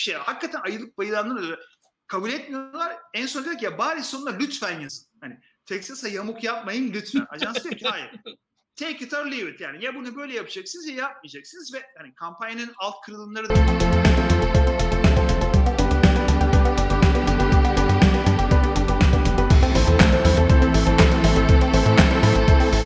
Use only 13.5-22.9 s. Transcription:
Already playing: string section F3 A3 A4
13.55 synth arpeggio sound A3, kick, closed hi-hat
13.68 synth arpeggio sound C4, closed hi-hat
13.80 analog synth bass F1, grand piano C4 F4 A4 C5, synth arpeggio sound F4, closed hi-hat
13.92 analog synth bass F2, synth arpeggio sound A4, closed hi-hat
14.05 synth arpeggio sound A3, kick, snare, closed hi-hat
14.17 grand piano C4 F4 A4 C5, synth arpeggio sound C4, closed hi-hat
14.30 analog synth bass F2, synth arpeggio sound F4, closed hi-hat
14.42 analog synth bass F1, synth arpeggio sound A4, closed hi-hat
14.54 synth arpeggio sound A3, grand piano C4 F4 A4 C5, kick, closed hi-hat
14.67 synth arpeggio sound C4, closed hi-hat
14.79 analog synth bass F1, synth arpeggio sound F4, closed hi-hat
14.92 analog synth bass F1, grand piano C4 F4 A4 C5, synth arpeggio sound A4, closed hi-hat
15.04 synth arpeggio sound A3, kick, snare, closed hi-hat
15.16 synth arpeggio sound C4, grand piano C4 F4 A4 C5, kick, closed hi-hat
15.29 analog synth bass F1, synth arpeggio sound F4, closed hi-hat
15.41 analog synth bass F1, grand piano C4 F4 A4 C5, synth arpeggio sound A4, closed hi-hat
15.53 string section D3 G3 G4, synth arpeggio sound G3, kick, closed hi-hat
15.66 synth arpeggio sound B3, closed hi-hat
15.78 analog synth bass G1, grand piano B3 D4 G4 B4, synth arpeggio sound D4, closed hi-hat
15.91 analog synth bass D2, synth arpeggio sound G4, closed hi-hat
16.03 synth arpeggio sound G3, kick, snare, closed hi-hat
16.16 synth arpeggio sound B3, grand piano B3 D4 G4 B4, closed hi-hat
16.28 analog synth bass D2, synth arpeggio sound D4, closed hi-hat
16.40 analog synth bass D2, synth arpeggio sound G4, closed hi-hat
16.53 synth arpeggio sound G3, grand piano B3 D4 G4 B4, kick, closed hi-hat
16.65 synth arpeggio sound B3, closed hi-hat
16.77 analog synth bass G1, synth arpeggio sound D4, closed hi-hat
16.90 analog synth bass G1, grand piano B3 D4 G4 B4, synth arpeggio sound G4, closed hi-hat
17.02 synth arpeggio sound G3, kick, snare, closed hi-hat
17.15 synth arpeggio sound B3, grand piano B3 D4 G4 B4, closed hi-hat
17.27 analog synth bass G1, synth arpeggio sound D4, closed hi-hat
17.39 analog synth bass G1, grand piano B3 D4 G4 B4, synth arpeggio sound G4, closed hi-hat
17.52 synth arpeggio sound G3, kick, closed hi-hat
17.64 synth arpeggio sound B3, closed hi-hat
17.77 analog synth bass G1, grand piano B3 D4 G4 B4, synth arpeggio sound D4, closed hi-hat
17.89 analog synth bass G2, synth arpeggio sound G4, closed hi-hat
18.01 synth arpeggio sound G3, kick, snare, closed hi-hat
18.14 synth arpeggio sound B3, grand piano B3 D4 G4 B4, closed hi-hat
18.26 analog synth bass G2, synth arpeggio sound D4, closed hi-hat
18.39 analog synth bass G1, synth arpeggio sound G4, closed hi-hat
18.51 synth arpeggio sound G3, grand piano B3 D4 G4 B4, kick, closed hi-hat
18.63 synth arpeggio sound B3, closed hi-hat
18.76 analog synth bass G1, synth arpeggio sound D4, closed hi-hat
18.88 analog synth bass G1, grand piano B3 D4 G4 B4, synth arpeggio sound G4, closed hi-hat
19.01 synth arpeggio sound G3, kick, snare, closed hi-hat
19.13 synth arpeggio sound B3, grand piano B3 D4 G4 B4, kick, closed hi-hat
19.25 analog synth bass F1, synth arpeggio sound D4, closed hi-hat
19.38 analog synth bass G1, grand piano B3 D4 G4 B4, synth arpeggio sound G4, closed hi-hat
19.50 string section E3 A3 C4 A4, synth arpeggio sound A3, kick, closed hi-hat, crash, impact
19.62 synth arpeggio sound C4, closed hi-hat
19.75 analog synth bass A1, grand piano C4 E4 A4 C5, synth arpeggio sound E4, open hi-hat
19.87 analog synth bass E2, synth arpeggio sound A4, closed hi-hat
20.00 synth arpeggio sound A3, kick, snare, clap, closed hi-hat
20.12 synth arpeggio sound C4, grand piano C4 E4 A4 C5, closed hi-hat
20.25 analog synth bass E2, synth arpeggio sound E4, open hi-hat
20.37 analog synth bass E2, synth arpeggio sound A4, closed hi-hat
20.50 synth arpeggio sound A3, grand piano C4 E4 A4 C5, kick, closed hi-hat
20.62 synth arpeggio sound C4, closed hi-hat
20.74 analog synth bass A1, synth arpeggio sound E4, open hi-hat
20.87 analog synth bass A1, grand piano C4 E4 A4 C5, synth arpeggio sound A4, closed hi-hat
20.99 synth arpeggio sound A3, kick, snare, clap, closed hi-hat
21.12 grand piano C4 E4 A4 C5, synth arpeggio sound C4, closed hi-hat
21.24 analog synth bass A1, synth arpeggio sound E4, open hi-hat
21.36 analog synth bass A1, grand piano C4 E4 A4 C5, synth arpeggio sound A4, closed hi-hat
21.49 synth arpeggio sound A3, kick, closed hi-hat
21.61 synth arpeggio sound C4, closed hi-hat
21.73 analog synth bass A1, grand piano C4 E4 A4 C5, synth arpeggio sound E4, open hi-hat
21.86 analog synth bass A2, synth arpeggio sound A4, closed hi-hat
21.98 synth arpeggio sound A3, kick, snare, clap, closed hi-hat
22.11 grand piano C4 E4 A4 C5, synth arpeggio sound C4, closed hi-hat
22.23 analog synth bass A2, synth arpeggio sound E4, open hi-hat
22.35 analog synth bass A1, synth arpeggio sound A4, closed hi-hat
22.48 synth arpeggio sound A3, grand piano C4 E4 A4 C5, kick, closed hi-hat
22.60 synth arpeggio sound C4, open hi-hat
22.72 analog synth bass A1, synth arpeggio sound E4, open hi-hat

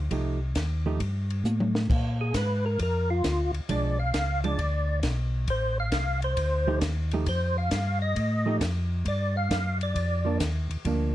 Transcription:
0.11 tonewheel organ C2, hollow-body jazz guitar F3 A3 D#4 G4, kick, ride
0.55 tonewheel organ D#2, kick, snare, hi-hat pedal, ride
0.86 hollow-body jazz guitar F3 A3 D#4 G4
1.00 tonewheel organ G2, kick, ride
1.30 ride
1.44 tonewheel organ A2, hi-hat pedal, high tom
1.60 mid tom
1.75 snare
1.89 tonewheel organ A#2, kick, crash
2.21 tonewheel organ G#4
2.34 tonewheel organ G#2 B4, kick, snare, hi-hat pedal, ride
2.66 tonewheel organ A#4
2.79 tonewheel organ F2 A#4, kick, ride
3.10 tonewheel organ F4
3.24 tonewheel organ D2, kick, snare, hi-hat pedal, ride
3.53 tonewheel organ D2, ride
3.69 tonewheel organ B1 D5, hollow-body jazz guitar F3 G#3 D4, kick, ride
3.99 tonewheel organ F5
4.14 tonewheel organ C#2, kick, snare, hi-hat pedal, ride
4.44 hollow-body jazz guitar F3 G#3 D4, tonewheel organ D5, ride
4.59 tonewheel organ D2, kick, ride
5.03 tonewheel organ B1, kick, snare, hi-hat pedal, ride
5.48 tonewheel organ A1 C5, kick, ride
5.80 tonewheel organ F5
5.92 tonewheel organ C2, kick, snare, hi-hat pedal, ride
6.22 tonewheel organ C5, ride
6.37 tonewheel organ D2, kick, ride
6.67 hollow-body jazz guitar F3 A3 D#4 G4
6.81 tonewheel organ D#2, kick, snare, hi-hat pedal, ride
7.11 hollow-body jazz guitar F3 A3 D#4 G4, ride
7.26 tonewheel organ F2 C5, kick, ride
7.58 tonewheel organ F5
7.71 tonewheel organ G2, kick, snare, hi-hat pedal, ride
8.02 tonewheel organ D#5
8.16 tonewheel organ A2, kick, ride
8.46 hollow-body jazz guitar F3 A3 D#4 G4
8.60 tonewheel organ F2, kick, snare, hi-hat pedal, ride
9.05 tonewheel organ G2 D5, kick, ride
9.37 tonewheel organ F5
9.51 tonewheel organ F#2, kick, snare, hi-hat pedal, ride
9.81 tonewheel organ D5, ride
9.95 tonewheel organ F2, kick, ride
10.25 hollow-body jazz guitar F3 A#3 D4
10.40 tonewheel organ D#2, kick, snare, hi-hat pedal, ride
10.70 tonewheel organ D#2, ride
10.85 tonewheel organ D2, hollow-body jazz guitar F3 A#3 D4, kick, ride

